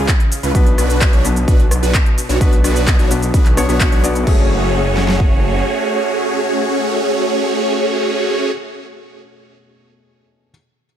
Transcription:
Already playing: C#3 G#3 C#4 F4 G#4
0.08 kick, clap, closed hi-hat, shaker
0.20 closed hi-hat
0.32 open hi-hat, shaker
0.43 C#2 C#4 F4 B4, closed hi-hat, shaker
0.54 B1 B2 B3 D4 F#4 B4, kick, closed hi-hat, shaker
0.66 closed hi-hat
0.78 B1 D4 F#4 B4, cross-stick, open hi-hat, shaker
0.90 closed hi-hat, shaker
1.01 kick, clap, closed hi-hat, shaker
1.13 B1 D4 F#4 C#5, closed hi-hat
1.24 B2 B3 D4 F#4 B4, open hi-hat, shaker
1.36 closed hi-hat, shaker
1.48 B1 D4 F#4 B4, kick, closed hi-hat, shaker
1.60 closed hi-hat
1.71 cross-stick, open hi-hat, shaker
1.83 B1 D4 F#4 B4, closed hi-hat, shaker
1.94 kick, clap, closed hi-hat, shaker
2.06 closed hi-hat
2.18 open hi-hat, shaker
2.29 B1 D4 F#4 C#5, closed hi-hat, shaker
2.40 B1 B2 B3 D4 F#4 B4, kick, closed hi-hat, shaker
2.53 closed hi-hat
2.64 B1 D4 F#4 B4, cross-stick, open hi-hat, shaker
2.76 closed hi-hat, shaker
2.87 kick, clap, closed hi-hat, shaker
2.99 B1 D4 F#4 C#5, closed hi-hat
3.10 B2 B3 D4 F#4 B4, open hi-hat, shaker
3.22 closed hi-hat, shaker
3.34 B1 D4 F#4 B4, kick, closed hi-hat, shaker
3.46 clap, closed hi-hat
3.57 B1 B2 B3 D4 F#4 C#5, cross-stick, open hi-hat, shaker
3.68 B1 B2 B3 D4 F#4 B4 C#5, closed hi-hat, shaker
3.80 kick, clap, closed hi-hat, shaker
3.92 B1 D4 F#4 C#5, closed hi-hat
4.03 B3 D4 F#4 D5, open hi-hat, shaker
4.15 closed hi-hat, shaker
4.25 F#1 A3 C#4 F#4 G#4 C#5, kick, crash
4.97 snare
5.08 snare
5.20 kick

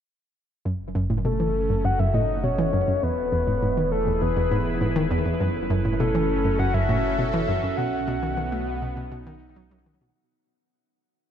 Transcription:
0.65 F#1 F#2 C#4
0.95 F#2
1.10 A2
1.24 B2 F#4 A4
1.40 E3
1.70 F#2 A4
1.84 F#2 F#5
1.99 F#2 E5
2.14 A2 D#5
2.44 B2 C#5
2.58 E3
2.73 F#2
2.88 F#2
3.03 E1 E2 E3 B4
3.25 B4
3.32 E2
3.38 E4 G#4
3.47 G#2
3.62 G#2 B5
3.77 D#3
3.92 A4
4.07 E2
4.22 E2 B4
4.37 E2
4.51 G#2
4.81 G#2
4.96 D#3
5.11 E2
5.26 E2
5.40 F#1 F#2 C#4
5.70 F#2
5.85 A2
5.91 F#4
6.00 B2 A4
6.15 E3
6.45 F#2 A4
6.59 F#2 F#5
6.74 F#2 E5
6.89 A2
7.19 B2
7.34 E3
7.47 F#2 E5
7.63 F#2
7.77 B1 B2 F#5
8.02 B3
8.08 B2
8.23 D#3
8.37 D#3
8.52 A3
8.82 B2 D#4
8.97 B2
9.12 B2
9.27 D#3
9.56 F#3
9.71 F#3
9.86 D#3
10.01 B2

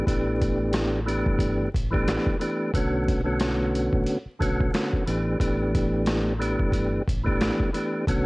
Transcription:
0.06 A1 E3 A3 B3 D4 G4, kick, closed hi-hat
0.42 kick, closed hi-hat
0.73 snare, closed hi-hat
1.06 E3 A3 B3 D4 G4, closed hi-hat
1.26 G1, kick
1.39 kick, closed hi-hat
1.74 A1, kick, closed hi-hat
1.90 E3 A3 B3 D4 G4, kick
2.08 snare, closed hi-hat
2.26 kick
2.39 E3 A3 B3 D4 G4, closed hi-hat
2.74 B1 D3 A3 B3 C#4 F#4, kick, closed hi-hat
3.08 kick, closed hi-hat
3.24 D3 A3 B3 C#4 F#4
3.39 D3 A3 B3 C#4 F#4, snare, closed hi-hat
3.75 closed hi-hat
3.93 A1, kick
4.07 closed hi-hat
4.26 muted fingered electric bass stroke
4.39 B1 D3 A3 B3 C#4 F#4, kick, closed hi-hat
4.61 kick
4.72 D3 A3 B3 C#4 F#4, snare, closed hi-hat
4.93 kick
5.06 A1 E3 A3 B3 D4 G4, closed hi-hat
5.39 A1 E3 A3 B3 D4 G4, kick, closed hi-hat
5.75 kick, closed hi-hat
6.06 snare, closed hi-hat
6.39 E3 A3 B3 D4 G4, closed hi-hat
6.59 G1, kick
6.72 kick, closed hi-hat
7.07 A1, kick, closed hi-hat
7.23 E3 A3 B3 D4 G4, kick
7.41 snare, closed hi-hat
7.60 kick
7.73 E3 A3 B3 D4 G4, closed hi-hat
8.07 B1 D3 A3 B3 C#4 F#4, kick, closed hi-hat

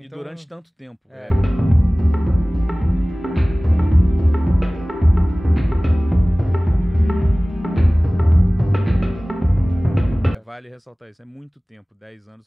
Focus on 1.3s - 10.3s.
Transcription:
Already playing: F3 A3 A#3 C4 G4
1.31 G2, kick, cross-stick, shaker
1.44 snare, open hi-hat, shaker
1.59 F2, mid tom, shaker
1.71 D2 D4 E4, kick, low conga, shaker
1.86 shaker
1.99 D2, open hi-hat, high bongo, shaker
2.14 cross-stick, shaker
2.26 kick, high bongo, low conga, shaker
2.42 shaker
2.54 A1, open hi-hat, shaker
2.69 cross-stick, shaker
2.81 kick, low conga, shaker
2.96 shaker
3.09 open hi-hat, shaker
3.24 cross-stick, low bongo, shaker
3.36 C2, kick, clap, high bongo, shaker
3.52 shaker
3.64 D2, open hi-hat, low bongo, shaker
3.79 C2, cross-stick, shaker
3.92 D2, kick, low conga, shaker
4.06 shaker
4.19 D2, open hi-hat, high bongo, shaker
4.34 cross-stick, shaker
4.47 kick, high bongo, low conga, shaker
4.62 snare, shaker
4.75 open hi-hat, shaker
4.90 cross-stick, shaker
5.01 D2, kick, low conga, shaker
5.16 C2, cross-stick, shaker
5.29 open hi-hat, shaker
5.44 D2, low bongo, shaker
5.57 kick, clap, high bongo, shaker
5.72 C2, cross-stick, shaker
5.84 D2, snare, open hi-hat, low bongo, shaker
5.99 shaker
6.12 F2 G#3 A#3 D#4, kick, low conga, shaker
6.27 shaker
6.39 F2, open hi-hat, high bongo, shaker
6.54 cross-stick, shaker
6.67 kick, high bongo, low conga, shaker
6.82 shaker
6.94 D2, open hi-hat, shaker
7.09 cross-stick, shaker
7.21 kick, low conga, shaker
7.36 shaker
7.49 open hi-hat, shaker
7.64 cross-stick, low bongo, shaker
7.77 D#2, kick, clap, high bongo, shaker
7.92 shaker
8.04 F2, open hi-hat, low bongo, shaker
8.19 D#2, cross-stick, shaker
8.32 G2 A3 A#3 C4, kick, low conga, shaker
8.46 shaker
8.59 G2, open hi-hat, high bongo, shaker
8.74 cross-stick, snare, shaker
8.87 kick, clap, high bongo, low conga, shaker
9.02 snare, shaker
9.15 open hi-hat, shaker
9.30 cross-stick, shaker
9.41 G2, kick, low conga, shaker
9.57 F2, shaker
9.70 open hi-hat, shaker
9.85 G2, low bongo, shaker
9.97 kick, snare, high bongo, shaker
10.12 F2, shaker
10.24 G2, snare, open hi-hat, low bongo, shaker

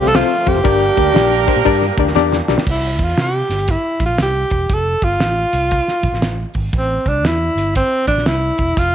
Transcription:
Already playing: C2 F3 A3 C4 F4 C5
0.06 A4, snare
0.15 C4 F4 A4 C5, snare, ride
0.46 F2 C4 F4 G4 A4 C5, kick, ride
0.55 F#1
0.64 G1 G2 G3 A#3 D4 G4 A#4 D5, kick, ride
0.97 D2 D4 G4 A#4 D5, kick, ride
1.14 A#1 D4 G4 A#4 D5, snare, ride
1.47 D4 G4 A#4 C5, kick, ride
1.56 A#2, ride
1.65 G2 D4 G4 A#4 D5, kick, ride
1.82 snare
1.97 D2 D4 G4 A#4 D5, kick, ride
2.08 snare
2.15 E2 D4 G4 A#4 D5, snare
2.33 snare
2.48 B1 D4 G4 A#4 D5, snare
2.58 snare
2.67 C2 E4, kick, crash
2.99 E2, kick, closed hi-hat
3.03 F4
3.09 closed hi-hat
3.18 C3 G4, snare, closed hi-hat
3.49 G1, snare, closed hi-hat
3.59 closed hi-hat
3.68 E4, kick, closed hi-hat
4.00 A1, kick, closed hi-hat
4.05 A#1 F4
4.18 C2 G4, snare, closed hi-hat
4.50 E1, kick, closed hi-hat
4.69 F1, kick, closed hi-hat
4.74 A4
5.02 G1 F4, kick, closed hi-hat
5.12 closed hi-hat
5.20 A1, snare, closed hi-hat
5.53 C2, closed hi-hat
5.71 kick, closed hi-hat
5.88 snare
6.03 A#1, kick, closed hi-hat
6.12 A1, snare
6.22 snare, closed hi-hat
6.54 G#1, kick, open hi-hat
6.73 A1, kick, closed hi-hat
6.77 C4
7.06 C2 D4, kick, closed hi-hat
7.24 E2 E4, snare, closed hi-hat
7.55 G1, closed hi-hat
7.75 C4, kick, closed hi-hat
8.07 A1 D4, kick, closed hi-hat
8.16 A#1, snare
8.26 C2 E4, snare, closed hi-hat
8.58 E1, kick, closed hi-hat
8.77 F1 F4, kick, closed hi-hat

